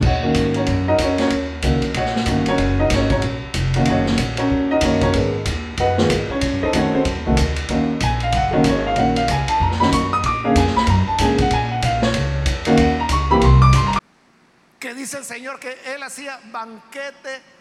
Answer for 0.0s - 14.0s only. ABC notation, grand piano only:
X:1
M:4/4
L:1/8
Q:"Swing" 1/4=188
K:Ebm
V:1 name="Grand piano"
[Gdeg]3 [DGBd]2 [EGBe] [DGBd] [DGBd] | z4 [Gdeg]3 [DGBd]- | [DGBd] [EGBe] [DGBd] [DGBd] z4 | [Gdeg]3 [DGBd]2 [EGBe] [Bd] [DGBd] |
z4 [Gceg]3 [Dd]- | [Dd] [E=A=ce] [Dd] [=C^FAc] z4 | z2 a f [fg] [=AB] d f | g f a =a b c' d' e' |
=d' f a c' b =a _a g | a g f ^c3 z2 | g b d' c' =c' =d' (3c' b d' |]
V:2 name="Grand piano"
z [E,B,DG]3 z4 | z2 [E,B,DG] z3 [E,B,DG] z | z6 z [E,B,DG]- | [E,B,DG]2 z4 [E,B,DG]2 |
[E,A,C] z4 [E,A,CF] z2 | z2 [E,=A,=C^F] z2 [E,A,CF] z2 | [E,B,DG] z4 [E,B,DG] z2 | [E,B,DG] z4 [E,B,DG] z2 |
z [=D,B,^CA] z4 [D,B,CA] z | z6 z [E,B,^CG] | z3 [_F,B,=C=G] z4 |]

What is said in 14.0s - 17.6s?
que dice el Señor que él hacía banquete